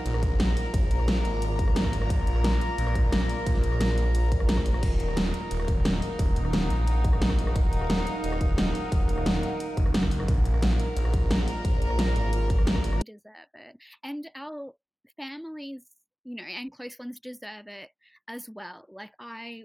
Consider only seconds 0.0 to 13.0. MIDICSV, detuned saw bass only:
0, 0, Header, 1, 2, 480
1, 0, Start_track
1, 0, Key_signature, -6, "minor"
1, 0, Tempo, 340909
1, 1039, Time_signature, 4, 2, 24, 8
1, 18335, End_track
2, 0, Start_track
2, 0, Title_t, "Detuned saw bass"
2, 0, Program_c, 0, 39
2, 79, Note_on_c, 0, 34, 97
2, 780, Note_off_c, 0, 34, 0
2, 1039, Note_on_c, 0, 34, 97
2, 1740, Note_off_c, 0, 34, 0
2, 1759, Note_on_c, 0, 32, 96
2, 2940, Note_off_c, 0, 32, 0
2, 2959, Note_on_c, 0, 34, 96
2, 3660, Note_off_c, 0, 34, 0
2, 3920, Note_on_c, 0, 34, 96
2, 4621, Note_off_c, 0, 34, 0
2, 4879, Note_on_c, 0, 34, 95
2, 5580, Note_off_c, 0, 34, 0
2, 5599, Note_on_c, 0, 34, 98
2, 6780, Note_off_c, 0, 34, 0
2, 6798, Note_on_c, 0, 27, 97
2, 7500, Note_off_c, 0, 27, 0
2, 7759, Note_on_c, 0, 27, 94
2, 8460, Note_off_c, 0, 27, 0
2, 8719, Note_on_c, 0, 27, 97
2, 9420, Note_off_c, 0, 27, 0
2, 9439, Note_on_c, 0, 34, 97
2, 10620, Note_off_c, 0, 34, 0
2, 10639, Note_on_c, 0, 27, 98
2, 11340, Note_off_c, 0, 27, 0
2, 11599, Note_on_c, 0, 27, 95
2, 12300, Note_off_c, 0, 27, 0
2, 12559, Note_on_c, 0, 27, 97
2, 13260, Note_off_c, 0, 27, 0
2, 13759, Note_on_c, 0, 30, 92
2, 14460, Note_off_c, 0, 30, 0
2, 14479, Note_on_c, 0, 34, 100
2, 15180, Note_off_c, 0, 34, 0
2, 15439, Note_on_c, 0, 34, 94
2, 16140, Note_off_c, 0, 34, 0
2, 16399, Note_on_c, 0, 34, 99
2, 17100, Note_off_c, 0, 34, 0
2, 17120, Note_on_c, 0, 32, 96
2, 18300, Note_off_c, 0, 32, 0
2, 18335, End_track
0, 0, End_of_file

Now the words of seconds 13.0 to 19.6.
deserve it. And our families, you know, and close ones deserve it as well. Like, I